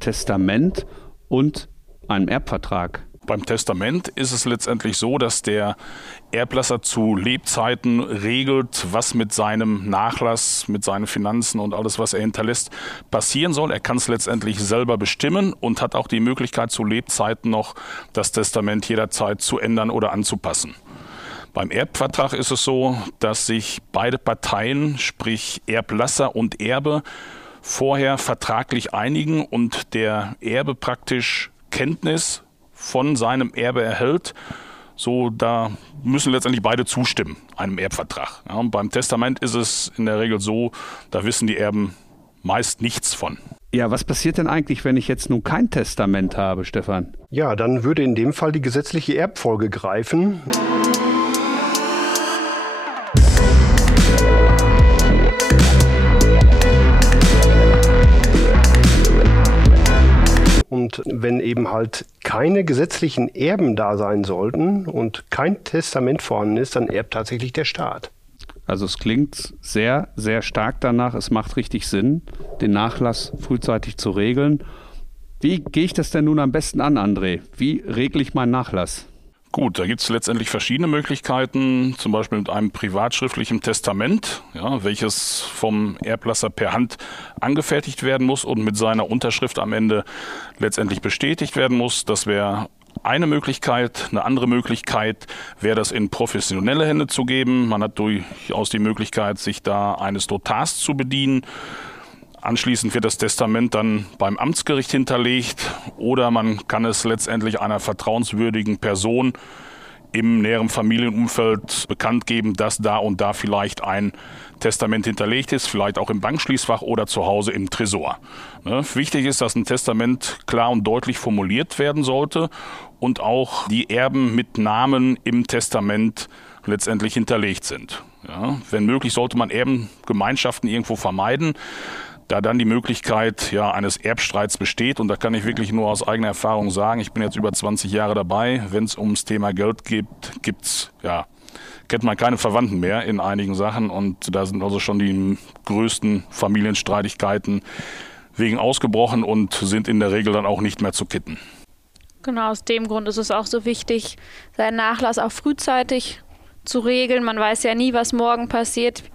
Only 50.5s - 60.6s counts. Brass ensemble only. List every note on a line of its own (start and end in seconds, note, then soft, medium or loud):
53.37 53.50 A3 loud
53.37 53.50 C4 medium
53.37 53.50 B4 loud
53.78 54.97 A3 medium
53.78 54.97 C4 medium
53.78 54.97 B4 loud
54.99 55.07 A3 loud
54.99 55.07 C4 medium
54.99 55.07 B4 loud
55.40 55.48 A3 loud
55.40 55.48 C4 medium
55.40 55.48 B4 loud
56.62 56.74 A3 loud
56.62 56.74 C4 medium
56.62 56.74 B4 loud
57.02 58.21 A3 medium
57.02 58.21 C4 medium
57.02 58.21 B4 loud
59.86 59.99 A3 loud
59.86 59.99 C4 medium
59.86 59.99 B4 loud
60.26 60.61 A3 medium
60.26 60.61 C4 medium
60.26 60.61 B4 loud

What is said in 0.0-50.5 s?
Testament und einem Erbvertrag? Beim Testament ist es letztendlich so, dass der Erblasser zu Lebzeiten regelt, was mit seinem Nachlass, mit seinen Finanzen und alles, was er hinterlässt, passieren soll. Er kann es letztendlich selber bestimmen und hat auch die Möglichkeit, zu Lebzeiten noch das Testament jederzeit zu ändern oder anzupassen. Beim Erbvertrag ist es so, dass sich beide Parteien, sprich Erblasser und Erbe, vorher vertraglich einigen und der Erbe praktisch Kenntnis von seinem Erbe erhält, so da müssen letztendlich beide zustimmen, einem Erbvertrag. Ja, beim Testament ist es in der Regel so, da wissen die Erben meist nichts von. Ja, was passiert denn eigentlich, wenn ich jetzt nun kein Testament habe, Stefan? Ja, dann würde in dem Fall die gesetzliche Erbfolge greifen.